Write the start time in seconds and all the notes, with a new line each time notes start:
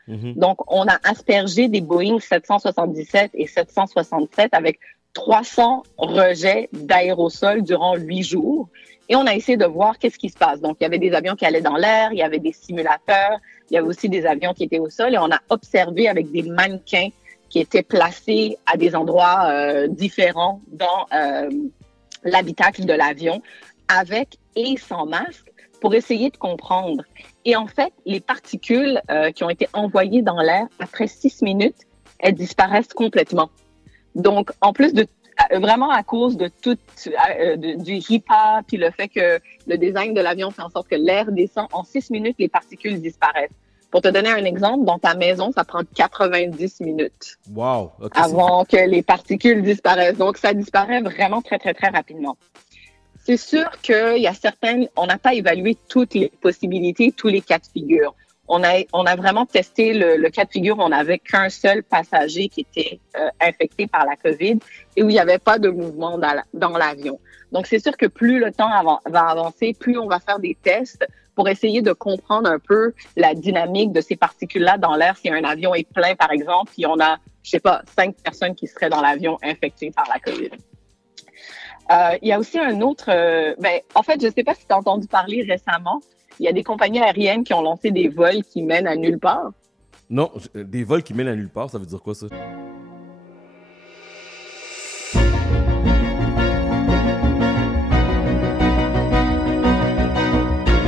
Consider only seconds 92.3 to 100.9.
Already playing: A#4 F5
92.40 cymbal swell
95.15 A#1 A#2 F3 A#3 C#4 F4 C#5 A#5, taiko, sub drop
95.32 A#2 F4 C#5 A#5, taiko low
95.49 A#1 A#2 F4 A#4 F5
95.67 A#2 F4 C#5 A#5, taiko low
95.84 A#1 A#2 A#3 F4 C#5 A#5, taiko
96.01 A#2 C#4 F4 C#5 A#5
96.18 A#1 A#2 F4 A#4 F5
96.35 A#2 A#3 F4 C#5 A#5, taiko
96.54 taiko low
96.71 A#2 F4 A#4 F5
96.87 A#1 A#2 A#3 F4 C#5 A#5
97.04 A#2 C#4 F4 C#5 A#5
97.21 A#1 A#2 C#4 F4 A#4 F5, taiko low
97.38 A#2 A#3 F4 C#5 A#5
97.56 A#1 A#2 C#4 F4 C#5 A#5
97.75 taiko low
97.90 B1 B2 F#3 B3 D#4 B4 F#5, taiko
98.08 B2 D#4 F#4 B4 F#5, taiko low
98.24 B1 B2 D#4 F#4 B4 D#5
98.42 B2 D#4 F#4 B4 F#5, taiko low
98.59 B1 B2 B3 D#4 B4 F#5, taiko
98.76 B2 D#4 B4 F#5
98.93 B1 B2 D#4 F#4 D#5
99.11 B2 B3 D#4 B4 F#5, taiko
99.29 taiko low
99.45 B2 D#4 F#4 B4 D#5
99.62 B1 B2 B3 D#4 B4 F#5
99.80 B2 D#4 B4 F#5
99.98 B1 B2 D#4 F#4 D#5, taiko low
100.14 B2 B3 D#4 B4 F#5
100.32 B1 B2 D#4 B4 F#5
100.50 taiko low
100.66 A#1 A#2 F3 A#3 C#4 F4 A#4 C#5 A#5, taiko
100.84 A#5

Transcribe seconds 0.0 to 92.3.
Mhm. Donc, on a aspergé des Boeing 777 et 767 avec 300 rejets d'aérosols durant huit jours. Et on a essayé de voir qu'est-ce qui se passe. Donc, il y avait des avions qui allaient dans l'air, il y avait des simulateurs, il y avait aussi des avions qui étaient au sol et on a observé avec des mannequins qui étaient placés à des endroits euh, différents dans euh, l'habitacle de l'avion, avec et sans masque, pour essayer de comprendre. Et en fait, les particules euh, qui ont été envoyées dans l'air, après six minutes, elles disparaissent complètement. Donc, en plus de vraiment à cause de tout euh, de- du HIPAA, puis le fait que le design de l'avion fait en sorte que l'air descend, en six minutes, les particules disparaissent. Pour te donner un exemple, dans ta maison, ça prend 90 minutes Wow. avant que les particules disparaissent. Donc, ça disparaît vraiment très, très, très rapidement. C'est sûr qu'il y a certaines, on n'a pas évalué toutes les possibilités, tous les cas de figure. On a, vraiment testé le, cas de figure où on n'avait qu'un seul passager qui était euh, infecté par la COVID et où il n'y avait pas de mouvement dans la- dans l'avion. Donc, c'est sûr que plus le temps va avancer, plus on va faire des tests pour essayer de comprendre un peu la dynamique de ces particules-là dans l'air. Si un avion est plein, par exemple, puis on a, je sais pas, cinq personnes qui seraient dans l'avion infectées par la COVID. Euh, il y a aussi un autre, euh, ben, en fait, je sais pas si tu as entendu parler récemment, il y a des compagnies aériennes qui ont lancé des vols qui mènent à nulle part. Non, j- des vols qui mènent à nulle part, ça veut dire quoi ça?